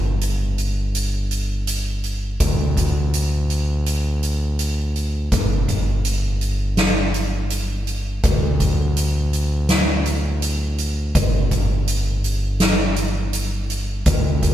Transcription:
0.00 2.36 G1 medium
0.21 closed hi-hat medium
0.58 closed hi-hat soft
0.95 closed hi-hat medium
1.31 closed hi-hat medium
1.67 closed hi-hat medium
2.04 closed hi-hat soft
2.40 5.28 D2 medium
2.40 kick medium
2.40 closed hi-hat medium
2.77 kick medium
2.77 closed hi-hat medium
3.14 closed hi-hat medium
3.50 closed hi-hat soft
3.86 closed hi-hat medium
4.23 closed hi-hat soft
4.59 closed hi-hat medium
4.96 closed hi-hat soft
5.32 8.20 G1 medium
5.32 kick medium
5.32 closed hi-hat medium
5.68 kick medium
5.68 closed hi-hat soft
6.05 closed hi-hat medium
6.41 closed hi-hat soft
6.77 snare medium
6.77 closed hi-hat medium
7.14 closed hi-hat soft
7.50 closed hi-hat medium
7.87 closed hi-hat soft
8.23 11.11 D2 medium
8.23 kick medium
8.23 closed hi-hat medium
8.60 kick medium
8.60 closed hi-hat soft
8.97 closed hi-hat medium
9.33 closed hi-hat soft
9.69 snare medium
9.69 closed hi-hat medium
10.06 closed hi-hat soft
10.42 closed hi-hat medium
10.78 closed hi-hat soft
11.15 14.02 G1 medium
11.15 kick medium
11.15 closed hi-hat medium
11.51 kick medium
11.51 closed hi-hat soft
11.88 closed hi-hat medium
12.24 closed hi-hat soft
12.60 snare medium
12.60 closed hi-hat medium
12.96 closed hi-hat soft
13.33 closed hi-hat medium
13.70 closed hi-hat soft
14.06 14.53 D2 medium
14.06 kick medium
14.06 closed hi-hat medium
14.43 kick medium
14.43 closed hi-hat medium

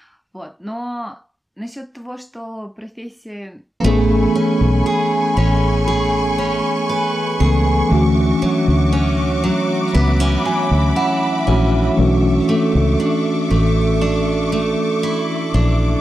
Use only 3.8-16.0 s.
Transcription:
3.80 7.36 E3 medium
3.80 7.36 A3 medium
3.80 3.95 A4 medium
3.84 4.25 A1 loud
3.84 7.87 A3 medium
3.84 7.91 A3 medium
3.84 7.37 B3 medium
3.84 7.37 C#4 medium
3.84 7.38 G#4 medium
3.84 7.87 G#5 medium
3.84 7.87 B5 medium
3.84 9.90 C#6 medium
4.35 5.36 C#4 medium
4.61 4.81 B1 medium
4.86 5.86 G#4 medium
5.37 6.60 A1 medium
5.37 6.38 C#4 medium
5.88 7.39 G#4 medium
6.38 8.92 C#4 medium
6.89 8.01 B4 medium
7.40 7.81 C#2 medium
7.40 7.89 E3 medium
7.40 7.89 A3 soft
7.40 7.91 B3 soft
7.40 7.90 C#4 soft
7.40 8.01 G#4 medium
7.40 7.92 A4 medium
7.90 8.32 D2 loud
7.90 11.42 E3 medium
7.90 11.43 A3 medium
7.90 11.43 C#4 medium
7.90 11.44 D4 medium
7.90 11.94 F#4 medium
7.90 11.44 F#4 medium
7.90 16.01 E5 medium
7.90 11.94 D6 medium
8.42 9.43 F#3 medium
8.42 muted fingered electric bass stroke soft
8.68 9.49 D2 medium
8.93 9.94 C#4 medium
9.44 10.45 F#3 medium
9.94 10.36 C#2 medium
9.94 10.20 B3 medium
9.94 11.96 B5 medium
10.20 11.46 C#4 medium
10.45 12.48 F#3 medium
10.45 10.93 G#5 medium
10.71 10.91 D2 medium
10.96 13.03 E4 medium
10.96 11.44 F#5 medium
11.47 11.88 A#1 medium
11.47 11.96 E3 medium
11.47 11.97 A3 soft
11.47 12.99 C#4 medium
11.47 11.97 C#4 soft
11.47 11.99 D4 soft
11.47 11.99 F#4 medium
11.47 11.95 E5 medium
11.97 12.39 B1 loud
11.97 16.00 E3 medium
11.97 16.01 A3 medium
11.97 16.01 C#4 medium
11.97 16.01 D4 medium
11.97 16.01 F#4 medium
11.97 16.01 A4 medium
11.97 16.01 C#6 medium
11.97 16.01 D6 medium
12.49 13.50 A3 medium
12.75 12.95 C#2 medium
13.00 14.01 D4 medium
13.51 14.74 A1 medium
13.51 14.52 A3 medium
14.01 15.54 D4 medium
14.52 16.01 A3 medium
15.03 16.01 E4 medium
15.54 15.95 A#1 medium
15.54 16.01 D4 medium

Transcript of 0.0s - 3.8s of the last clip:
Вот, но насчет того, что профессия